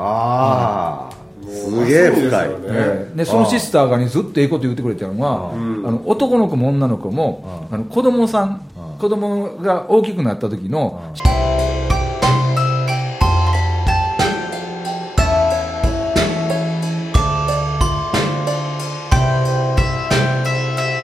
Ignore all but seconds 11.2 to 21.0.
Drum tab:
RD |xxxxxx|xxxxxx|xxxxxx|xxxxxx|
SD |---o--|---o--|---o--|---o--|
BD |o-o---|o-o---|o-o---|o-o---|

RD |xxxxxx|
SD |---o--|
BD |o-o---|